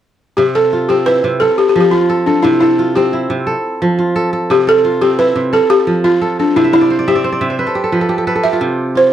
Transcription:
0.37 C3 G4
0.55 A4
0.73 F4
0.89 C4 G4
1.06 E4 B4
1.24 C3
1.40 A4
1.58 G4
1.69 G4
1.76 F3
1.81 G4
1.85 G4
1.91 F4
2.09 A4
2.26 D4 A4
2.43 C3 E4
2.61 E4 A4
2.79 F4
2.95 C4 G4
3.13 E4
3.30 C3
3.47 A4
3.82 F3
3.99 F4
4.16 A4
4.33 A4
4.50 C3 G4
4.67 A4
4.85 F4
5.01 C4 G4
5.19 E4 B4
5.36 C3
5.53 A4
5.70 G4
5.87 F3
6.04 F4
6.21 A4
6.39 D4 A4
6.56 C3 E4
6.64 E5
6.73 E4 F5
6.81 D5
6.90 C5
6.99 D5
7.08 C4 G4 E5
7.15 D5
7.24 C5
7.32 D5
7.41 C3 E5
7.50 C5
7.59 B4
7.67 A4
7.75 G4
7.84 A4
7.92 F3 B4
8.01 A4
8.09 G4
8.18 A4
8.27 A4 B4
8.36 A4
8.44 G4 E5
8.53 F4
8.61 C3
8.95 F4 C5

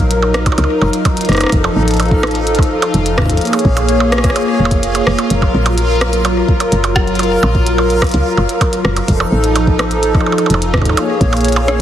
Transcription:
Already playing: A#1 F#3 D#4 F4 A#4 F5
0.11 closed hi-hat
0.22 percussion blips
0.34 cross-stick, closed hi-hat
0.46 kick, closed hi-hat, percussion blips
0.52 percussion blips
0.58 C#2, closed hi-hat, percussion blips
0.64 percussion blips
0.81 F#1, percussion blips
0.93 closed hi-hat
1.05 kick, closed hi-hat, percussion blips
1.17 closed hi-hat
1.21 closed hi-hat
1.25 F#1, cross-stick, closed hi-hat
1.29 cross-stick, closed hi-hat
1.33 cross-stick, closed hi-hat
1.37 cross-stick, closed hi-hat
1.41 cross-stick, closed hi-hat, percussion blips
1.44 cross-stick
1.46 cross-stick
1.49 F1 F3 A4, kick, cross-stick, closed hi-hat
1.64 percussion blips
1.76 A1
1.88 closed hi-hat
1.91 closed hi-hat
1.94 closed hi-hat
1.97 closed hi-hat
2.00 closed hi-hat, percussion blips
2.06 closed hi-hat
2.11 kick
2.23 cross-stick, closed hi-hat, percussion blips
2.27 closed hi-hat
2.31 closed hi-hat
2.35 closed hi-hat
2.47 closed hi-hat
2.55 kick, closed hi-hat, percussion blips
2.63 closed hi-hat
2.82 closed hi-hat, percussion blips
2.94 F1, closed hi-hat
3.06 closed hi-hat
3.18 kick, cross-stick, percussion blips
3.22 kick
3.26 kick
3.29 kick, closed hi-hat
3.33 kick
3.37 kick, closed hi-hat
3.41 A#3 G#4 C#5, closed hi-hat
3.45 closed hi-hat
3.47 closed hi-hat
3.53 closed hi-hat, percussion blips
3.59 closed hi-hat
3.65 A#1, kick
3.77 closed hi-hat, percussion blips
3.89 closed hi-hat
4.00 percussion blips
4.12 cross-stick, closed hi-hat
4.18 cross-stick
4.24 kick, cross-stick, closed hi-hat
4.30 cross-stick
4.36 closed hi-hat, percussion blips
4.59 F1
4.65 percussion blips
4.71 kick, closed hi-hat
4.83 closed hi-hat
4.95 closed hi-hat, percussion blips
5.07 F1, cross-stick
5.19 closed hi-hat, percussion blips
5.30 F#1 F#3 F4 A#4, closed hi-hat
5.42 kick, percussion blips
5.54 A#1
5.66 closed hi-hat, percussion blips
5.78 closed hi-hat
6.01 cross-stick, closed hi-hat, percussion blips
6.13 closed hi-hat
6.25 closed hi-hat, percussion blips
6.48 kick
6.60 closed hi-hat, percussion blips
6.72 F#1, closed hi-hat
6.84 closed hi-hat, percussion blips
6.96 kick, cross-stick
7.07 closed hi-hat
7.15 closed hi-hat
7.19 closed hi-hat, percussion blips
7.23 closed hi-hat
7.43 A#1, percussion blips
7.55 kick
7.67 closed hi-hat
7.78 percussion blips
7.90 closed hi-hat
8.02 kick, cross-stick, closed hi-hat, percussion blips
8.04 closed hi-hat
8.07 closed hi-hat
8.09 closed hi-hat
8.11 C#2, closed hi-hat
8.14 closed hi-hat
8.37 F#1, percussion blips
8.49 closed hi-hat
8.61 kick, closed hi-hat, percussion blips
8.73 closed hi-hat
8.85 F#1, cross-stick
8.97 closed hi-hat, percussion blips
9.08 F1 F3 D#4 A4, kick, closed hi-hat
9.20 percussion blips
9.32 A1
9.44 closed hi-hat
9.56 closed hi-hat, percussion blips
9.67 kick
9.79 cross-stick, closed hi-hat, percussion blips
9.91 closed hi-hat
10.03 closed hi-hat
10.15 kick, percussion blips
10.21 percussion blips
10.26 percussion blips
10.32 percussion blips
10.38 closed hi-hat, percussion blips
10.46 F1, closed hi-hat, percussion blips
10.54 percussion blips
10.62 closed hi-hat
10.74 kick, cross-stick, percussion blips
10.78 kick
10.81 kick, percussion blips
10.85 kick, closed hi-hat
10.89 kick, percussion blips
10.93 C#5, kick
10.97 A#3 G#4, closed hi-hat, percussion blips
11.21 A#1, kick, closed hi-hat
11.33 closed hi-hat, percussion blips
11.37 closed hi-hat
11.41 closed hi-hat
11.45 closed hi-hat
11.48 closed hi-hat
11.52 closed hi-hat, percussion blips
11.68 cross-stick, closed hi-hat

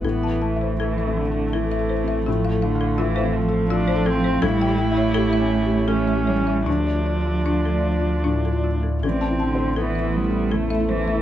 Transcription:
0.03 A1 A2 E3 A3 B3 E4 A4
0.23 A5
0.31 A4
0.42 A3 A5
0.56 E5
0.61 C5
0.79 E3 A4
0.98 E5
1.07 C4
1.18 D3
1.31 A4
1.53 E3 A4
1.72 E5
1.79 A4
1.89 C5
2.04 C4 E5
2.26 A2 F3 F4 F5
2.45 F5
2.52 A4
2.62 D3 F5
2.75 F5
2.81 A4
2.98 E3 F4 A4
3.16 C5
3.23 C4
3.36 F3
3.48 A4
3.70 A3 D4 F4
3.88 C5
3.95 A4
4.06 C4 A4
4.20 C4
4.24 C5
4.42 A1 A2 G3 A3 E4 G4 A4 C#5
4.62 G5
4.67 G4
4.78 A3 G5
4.92 E5
4.97 C#5
5.14 G4 A4
5.33 E5
5.40 C#4
5.65 G4
5.88 E3 A3 C#4 A4
6.08 E5
6.16 G4
6.27 G3 C#5
6.41 C#4
6.47 E5
6.66 D2 F3 D4 F4 D5
6.87 D5
6.95 F4
7.06 D5
7.21 D5
7.26 F4
7.46 D4 F4
7.65 A4
7.73 A3
8.00 F4
8.24 A2 D4
8.45 A4
8.52 F4
8.64 F4
8.80 A3 A4
9.03 A1 E3 A3 C4 E4 A4
9.21 A5
9.30 E4
9.40 D3 A5
9.55 C5
9.76 E3 B3 A4
9.81 E4
9.95 E5
10.04 A3
10.17 G3
10.30 E4
10.52 E2 A3 A4
10.70 E5
10.80 E4
10.89 E3 C5
11.04 A3 E5

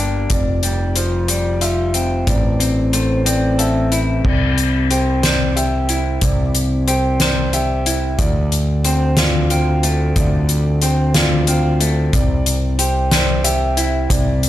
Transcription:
Already playing: G1 G3 A#3 D4 G4 F5
0.30 F1 F2 D5, kick, closed hi-hat
0.63 G3, closed hi-hat
0.96 F3 C5, closed hi-hat
1.28 G3 D5, closed hi-hat
1.61 F4 E5, closed hi-hat
1.94 C4, closed hi-hat
2.27 A1 A2 D5, kick, closed hi-hat
2.60 C4, closed hi-hat
2.93 A3 C5, closed hi-hat
3.26 C4 D5, closed hi-hat
3.59 A4 E5, closed hi-hat
3.92 E4, closed hi-hat
4.24 C2 C3 D5, kick, crash
4.58 closed hi-hat
4.91 G4 C5, closed hi-hat
5.23 C5 D5, snare, closed hi-hat
5.56 G4 E5, closed hi-hat
5.89 E4, closed hi-hat
6.21 C2 C3 D5, kick, closed hi-hat
6.55 closed hi-hat
6.88 G4 C5, closed hi-hat
7.20 C5 D5, snare, closed hi-hat
7.53 G4 E5, closed hi-hat
7.86 E4, closed hi-hat
8.19 D2 D5, kick, closed hi-hat
8.52 closed hi-hat
8.85 C4 C5, closed hi-hat
9.17 F4 D5, snare, closed hi-hat
9.50 C4 F5, closed hi-hat
9.83 A3, closed hi-hat
10.16 D2 D5, kick, closed hi-hat
10.49 closed hi-hat
10.82 C4 C5, closed hi-hat
11.14 F4 D5, snare, closed hi-hat
11.47 C4 F5, closed hi-hat
11.81 A3, closed hi-hat
12.13 C2 C3 D5, kick, closed hi-hat
12.46 closed hi-hat
12.79 G4 C5, closed hi-hat
13.11 C5 D5, snare, closed hi-hat
13.44 G4 E5, closed hi-hat
13.77 E4, closed hi-hat
14.10 C2 C3 D5, kick, closed hi-hat
14.43 closed hi-hat

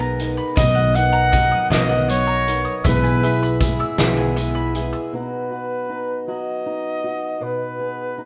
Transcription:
Already playing: B1 G#3 B3 D#4 A#4 B4 G#5
0.00 A#5
0.19 G#3 B3 D#4 A#4, closed hi-hat
0.37 B5
0.56 B1 B2 D#3 F#3 B3 D#4 A#4 D#5, kick, closed hi-hat, tambourine
0.75 F#5
0.94 F#3 B3 D#4 A#4 D#5 F#5, closed hi-hat
1.13 A#5
1.32 F#3 B3 D#4 A#4 D#5, kick, closed hi-hat, tambourine
1.52 D#6
1.70 B1 B2 D#3 F#3 B3 D#4 A#4 D#5, snare, closed hi-hat
1.89 F#5
2.08 F#3 B3 D#4 A#4 C#5 D#5, closed hi-hat, tambourine
2.27 A#5
2.48 F#3 B3 D#4 A#4, closed hi-hat
2.65 D#6
2.77 C#5
2.84 B1 B2 E3 G#3 B3 E4 G#4 B4 E5, kick, closed hi-hat, tambourine
3.04 G#5, tambourine
3.23 G#3 B3 E4 G#4 E5, closed hi-hat, tambourine
3.43 B5, tambourine
3.60 G#3 B3 E4 G#4 E5, kick, closed hi-hat, tambourine
3.80 E6
3.98 B1 B2 E3 G#3 B3 E4 G#4 E5, snare, closed hi-hat
4.17 G#5
4.36 G#3 B3 E4 G#4 E5, closed hi-hat, tambourine
4.55 B5
4.75 G#3 B3 E4 G#4, closed hi-hat
4.93 E6
5.12 B2 F#3 B3 D#4 F#4 B4
5.51 F#4
5.89 D#4
6.28 F#3 F#4 D#5
6.66 D#4
7.04 F#4
7.41 B2 B3 B4
7.79 G#4
8.18 D#4

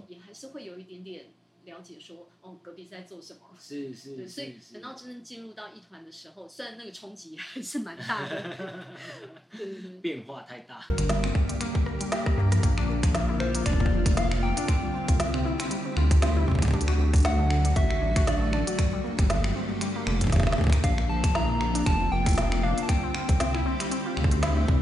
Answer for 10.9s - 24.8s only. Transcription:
Already playing: D3 A#3 G4 A#4
10.98 G1 D3, finger snap, closed hi-hat
11.09 G3, snare, closed hi-hat
11.24 C4, finger snap
11.35 G2, kick
11.49 G3, closed hi-hat
11.61 A#3, finger snap, closed hi-hat
11.75 G3, kick
11.86 A#3, cross-stick
12.01 G3, closed hi-hat
12.12 G4, cross-stick, snare, closed hi-hat
12.26 G2, kick, cross-stick
12.38 G2 A#3
12.52 F3, cross-stick, closed hi-hat
12.63 A#1 D3 A#3 C4 F4, kick, closed hi-hat
12.78 D4, finger snap
12.89 A#3
13.03 F3, finger snap, kick, closed hi-hat
13.15 A#3, snare, closed hi-hat
13.29 E4
13.40 A#2 C5, finger snap
13.55 A#3, closed hi-hat
13.66 F1 D4 D5, finger snap, kick, closed hi-hat
13.73 kick
13.80 A#3, kick
13.86 kick
13.91 F1 F3
14.06 A#3, finger snap, kick, closed hi-hat
14.17 E4 F5, snare, closed hi-hat
14.32 A#2, finger snap
14.43 A#3 G5
14.57 D4, closed hi-hat
14.68 G3 C4 G4, finger snap, kick, closed hi-hat
14.83 G3
14.94 C4
15.08 C2 F4, kick, closed hi-hat
15.20 C3, snare, closed hi-hat
15.34 C4, finger snap
15.45 E4
15.60 C4, finger snap, closed hi-hat
15.71 G3, closed hi-hat
15.85 C4
15.97 D2 F4, finger snap
16.11 C3, kick, closed hi-hat
16.22 C4, finger snap, snare, closed hi-hat
16.37 E4
16.48 C2 C4, kick
16.52 kick
16.55 kick
16.59 G3, kick
16.62 finger snap, kick, closed hi-hat
16.65 kick
16.68 kick
16.71 D2 F#3 A3 D4 F#4, kick
16.74 kick
16.81 closed hi-hat
16.88 F#4, finger snap
16.99 D3
17.14 D4, kick, closed hi-hat
17.16 closed hi-hat
17.18 closed hi-hat
17.20 closed hi-hat
17.23 F#4 F#5, finger snap, snare, closed hi-hat
17.25 closed hi-hat
17.39 D4
17.50 A3, finger snap
17.65 D4, closed hi-hat
17.76 A1 F#4 E5, kick, closed hi-hat
17.90 D3, finger snap
18.02 A1 D4
18.16 F#4, finger snap, kick, closed hi-hat
18.27 D4 D5, snare, closed hi-hat
18.42 A3
18.53 D4 D5, finger snap
18.67 F#4, closed hi-hat
18.79 G2 A#3 G4, finger snap, kick, closed hi-hat
18.93 G3
19.04 A#3
19.19 G1 G3, finger snap, kick, closed hi-hat
19.30 D3, snare, closed hi-hat
19.44 G3, finger snap
19.56 C4
19.70 G2
19.81 G3, finger snap, closed hi-hat
19.96 A#3
20.07 F1 D3, finger snap
20.21 D3, kick, closed hi-hat
20.24 kick
20.27 kick
20.30 kick, snare, closed hi-hat
20.32 D3, kick
20.36 kick, snare
20.40 kick
20.43 A#3, finger snap, kick, snare
20.52 snare
20.58 D2 G4, kick
20.61 kick
20.64 kick
20.67 kick
20.70 A#3, finger snap, kick, closed hi-hat
20.84 A#1 C4 D4 F4 F5, kick, closed hi-hat
20.98 A#3, finger snap
21.09 F3 A5
21.24 A#3, finger snap, kick, closed hi-hat
21.35 E4 A#5, snare
21.49 A#2
21.61 A#3 A#5, finger snap
21.75 D4, closed hi-hat
21.86 F1 A#3 A5, finger snap, kick, closed hi-hat
22.01 F3
22.12 F1 A#3 G5
22.26 E4, finger snap, kick, closed hi-hat
22.29 closed hi-hat
22.31 closed hi-hat
22.33 closed hi-hat
22.35 A#2, snare, closed hi-hat
22.38 closed hi-hat
22.52 A#3, finger snap
22.63 D4 F5
22.78 A#3, closed hi-hat
22.83 A5
22.89 D3 G3 G4 G5, finger snap, kick, closed hi-hat
23.03 C4
23.15 F4, finger snap
23.29 C2 C3, kick, closed hi-hat
23.40 C4, snare, closed hi-hat
23.55 E4, finger snap
23.66 C4
23.80 G3, finger snap, closed hi-hat
23.91 C4, closed hi-hat
24.06 F4
24.17 D2 C3, finger snap
24.24 kick
24.31 C4, closed hi-hat
24.43 E4, finger snap, snare, closed hi-hat
24.57 C4
24.68 C2 G3, kick

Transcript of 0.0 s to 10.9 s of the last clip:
也还是会有一点点了解说，哦，隔壁在做什么。是是对，所以等到真正进入到一团的时候，虽然那个冲击还是蛮大的，对对对，变化太大。